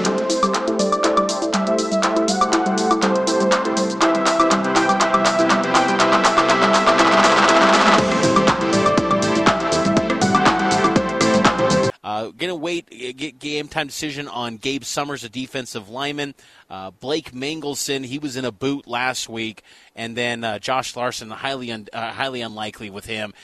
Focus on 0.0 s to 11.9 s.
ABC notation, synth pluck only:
X:1
M:4/4
L:1/16
Q:1/4=121
K:Am
V:1 name="Synth pluck"
G, z E G, z E G, z E G, z E G, z E G, | z E G, z E G, z E G, z E G, z E G, z | E G, z E G, z E G, E G, z E G, z E G, | E G, z E E G, z E E G, E G, E G, E G, |
G, z E G, z E G, z E G, z E G, z E G, | z E G, z E G, z E G, z E G, z E G, z |]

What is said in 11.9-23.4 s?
Uh, gonna wait, get game time decision on Gabe Summers, a defensive lineman. Uh, Blake Mangelson, he was in a boot last week, and then uh, Josh Larson, highly un, uh, highly unlikely with him.